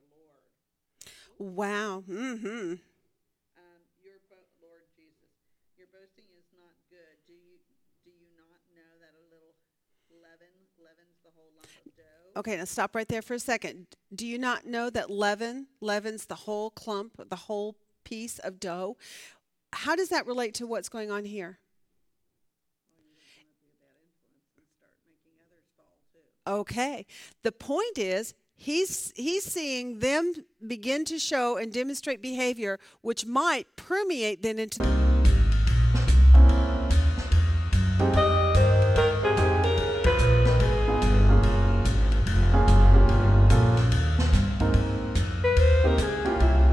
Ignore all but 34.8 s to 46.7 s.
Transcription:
Already playing: G3 A#3 C4 D#4
34.83 C2, kick, ride
35.24 G#1, kick, hi-hat pedal, ride
35.52 ride
35.66 A#1, kick, ride
35.94 snare
36.07 C2, kick, hi-hat pedal, ride
36.34 A#3 C4 C#4 E4, kick, ride
36.49 C#2, kick, ride
36.90 D#2, kick, hi-hat pedal, ride
37.17 muted upright bass stroke, snare
37.31 E2, kick, ride
37.72 F#2, kick, hi-hat pedal, ride
37.99 G#3 C4 D#4 G4, ride
38.13 F2 G3 D#5, kick, ride
38.54 G2 D#3 C5, kick, hi-hat pedal, ride
38.82 ride
38.95 G#2 D#3 A#4, kick, ride
39.23 C3 G#4
39.37 F2 G#3 C4 D#4 G4, kick, hi-hat pedal, ride
39.63 C#3 A#4, ride
39.77 C#2, kick, ride
40.04 F3 B4, kick, ride
40.18 A#1, hi-hat pedal
40.45 D#3 B4, snare, ride
40.60 G#1 B2 G#4, kick, ride
40.88 B3 D#4 F4 G#4
41.02 G1, kick, hi-hat pedal, ride
41.29 A#3 C#4 F4 G#4
41.43 F#1, kick, ride
41.85 G#1, kick, hi-hat pedal, ride
42.12 ride
42.26 F1, kick, ride
42.53 A#3 C#4 F4 G#4
42.68 F#1, kick, hi-hat pedal, ride
42.93 A#3 C#4 F4 G4
43.09 G1, kick, ride
43.50 A#1 A#3 C#4 F4 A4, kick, hi-hat pedal, ride
43.77 snare, ride
43.91 D#2, kick, ride
44.18 snare
44.32 G2, kick, snare, hi-hat pedal, ride
44.60 G#2 A#3 C4 D#4 A#4, kick, ride
44.74 G#2, ride
45.15 F2, kick, hi-hat pedal, ride
45.44 B4
45.56 D#2 C5, kick, ride
45.84 A#3 C4 D#4 G4 A#4
45.98 C#2, kick, hi-hat pedal, ride
46.02 G#4
46.25 A#3 C#4 E4 F4 G4, ride
46.40 C2 E4, kick, ride
46.57 F4

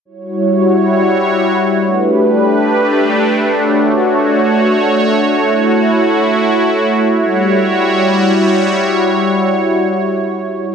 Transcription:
0.05 G3 E4 F#4 C#5
1.84 A3 D4 G4 B4
3.64 F#4 C#5
5.43 E4 F#4
7.22 G3 E4 F#4 C#5

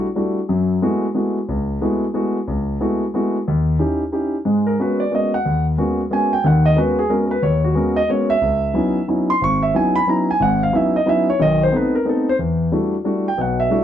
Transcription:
0.16 G3 A3 D4 E4 F#4
0.49 F#2 F#3
0.82 G#3 A3 B3 E4 F#4
1.15 G#3 A3 B3 E4 F#4
1.49 C#2
1.81 G#3 A3 B3 E4 F#4
2.14 G#3 A3 B3 E4 F#4
2.48 C#2
2.80 G#3 A3 B3 E4 F#4
3.14 G#3 A3 B3 E4 F#4
3.48 D#2
3.78 C#4 D#4 E4 G4
4.12 C#4 D#4 E4 G4
4.45 G#2 G#3
4.67 A#4
4.79 G#3 A#3 B3 C#4 F#4 B4
5.00 D5
5.11 G#3 A#3 B3 C#4 F#4 D#5
5.34 F#5
5.45 D#2
5.78 G#3 A#3 B3 C#4 F#4
6.10 G#3 A#3 B3 C#4 F#4 G#5
6.33 G5
6.44 D#2 D#3 F#5
6.66 D#5
6.76 G#3 A#3 B3 C#4 F#4 B4
6.99 G#4
7.09 G#3 A#3 B3 C#4 F#4 A#4
7.27 A#4
7.31 B4
7.42 D#2 C#5
7.64 F#4
7.74 G#3 A#3 B3 C#4 F#4 A#4
7.96 D#5
8.09 G#3 A#3 B3 C#4 F#4 C#5
8.30 E5
8.41 C#2
8.74 F#3 B3 C#4 D#4 E4
9.08 F#3 B3 C#4 D#4 E4
9.30 C6
9.41 G#1 C#6
9.63 E5
9.74 F#3 B3 C#4 D#4 E4 G#5
9.95 B5
10.07 F#3 B3 C#4 D#4 E4 A#5
10.31 G#5
10.40 G#1 G#2 F#5
10.63 F5
10.73 F#3 B3 C#4 D#4 E4 E5
10.96 D#5
11.06 F#3 B3 C#4 D#4 E4 E5
11.30 C#5
11.39 B1 D#3 D#5
11.63 C5
11.72 A3 B3 C4 D#4
11.76 B4
11.95 A#4
12.05 A3 B3 C4 D#4 A4
12.29 C5
12.39 E2
12.72 G3 A3 D4 E4 F#4
13.04 G3 A3 D4 E4 F#4
13.28 G5
13.38 B1 B2 F#5
13.60 E5
13.70 G3 A3 D4 E4 F#4

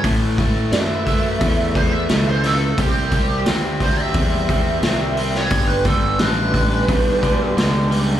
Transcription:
0.04 A2 E3 A3 C#4 E4 A4, kick, open hi-hat
0.38 A2 E3 A3, kick, open hi-hat
0.72 F#2 A2 E3 A3 E5, snare, open hi-hat
1.06 A2 E3 A3, kick, open hi-hat
1.41 E2 A2 E3 A3, kick, open hi-hat
1.75 A2 E3 A3 C5, kick, open hi-hat
1.92 E5
2.09 C#2 A2 E3 A3, snare, open hi-hat
2.29 C5
2.44 A2 E3 A3 A4, snare, open hi-hat
2.78 C2 C3 G3 C4 E4 G4, kick, open hi-hat
3.11 C3 G3 C4, kick, open hi-hat
3.46 D2 C3 G3 C4, snare, open hi-hat
3.80 C3 G3 C4 C5, kick, open hi-hat
4.01 E5
4.14 E2 C3 G3 C4, kick, open hi-hat
4.49 C3 G3 C4, kick, open hi-hat
4.83 C2 C3 G3 C4, snare, open hi-hat
5.17 C3 G3 C4, open hi-hat
5.34 C#5, snare
5.50 G1 G2 D3 G3 C4 D#4 G#4, kick, open hi-hat
5.67 B4
5.74 B3 D4 G4
5.85 G2 D3 G3 A4, kick, open hi-hat
6.19 A1 G2 D3 G3 B4, snare, open hi-hat
6.54 G2 D3 G3, kick, open hi-hat
6.88 B1 G2 D3 G3, kick, open hi-hat
7.22 G2 D3 G3, kick, open hi-hat
7.57 C#2 G2 D3 G3, snare, open hi-hat
7.90 G2 D3 G3, open hi-hat

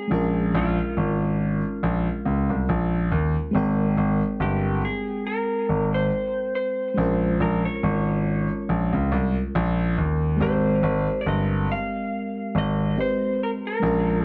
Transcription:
Already playing: G#4
0.08 A#1 G#3 C#4
0.12 F4 A#4
0.55 A#1 F4
0.97 G#1
1.83 A#1
2.25 C#2
2.50 C2
2.69 A#1
3.12 D#2
3.51 G#1 G#3 C4
3.55 A#4 G5
3.97 G#1
4.40 G1 G4
4.85 G#4
5.27 A#4
5.69 G#1
5.94 C5
6.55 C5
6.94 A#1 G#3 C#4 F4
7.00 A#4
7.40 A#1 A#4
7.65 C#5
7.83 G#1
8.69 A#1
8.93 C#2
9.12 C2
9.55 A#1
9.98 D#2
10.37 G#1 G#3 C4 G4
10.42 A#4 C5
10.83 G#1
11.21 D5
11.26 G1 D#5
11.72 F5
12.55 G#1 D#5
12.97 G#3 C4 G4 B4 C5
13.06 C5
13.43 A#4
13.67 A#4
13.80 A#1 G#3 C#4 F4
13.86 A#4

